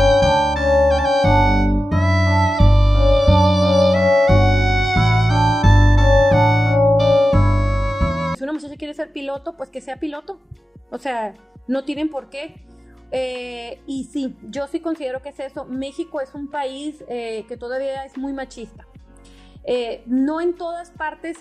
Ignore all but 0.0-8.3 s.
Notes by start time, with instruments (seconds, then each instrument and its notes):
Already playing: hammered dulcimer C#4 E4, soprano saxophone G5
0.22 upright bass D2, hammered dulcimer D4, soprano saxophone G5
0.56 hammered dulcimer C#4, soprano saxophone A5
0.90 hammered dulcimer C#4, soprano saxophone G5
0.99 soprano saxophone A5
1.05 soprano saxophone G5
1.24 upright bass G1, hammered dulcimer D4, soprano saxophone F#5
1.92 upright bass F#2, hammered dulcimer E4, soprano saxophone E5
2.26 hammered dulcimer D4
2.59 upright bass G1, soprano saxophone D5
2.94 hammered dulcimer C#3
3.27 upright bass F#2, hammered dulcimer D4
3.61 hammered dulcimer C#3
3.94 hammered dulcimer C#4, soprano saxophone E5
4.28 upright bass G1, hammered dulcimer F#4, soprano saxophone F#5
4.96 upright bass A1, hammered dulcimer E4
5.29 hammered dulcimer D4, soprano saxophone G5
5.63 upright bass G1, soprano saxophone A5
5.97 hammered dulcimer C#4, soprano saxophone A5
6.31 upright bass A1, hammered dulcimer D4, soprano saxophone F#5
6.65 hammered dulcimer C#4
6.99 hammered dulcimer C#3, soprano saxophone D5
7.33 upright bass G1, hammered dulcimer E4, soprano saxophone C#5
8.01 upright bass E2, hammered dulcimer E4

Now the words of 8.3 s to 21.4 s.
si una muchacha quiere ser piloto, pues que sea piloto. O sea, no tienen por qué. Eh, y sí, yo sí considero que es eso. México es un país eh, que todavía es muy machista. Eh, no en todas partes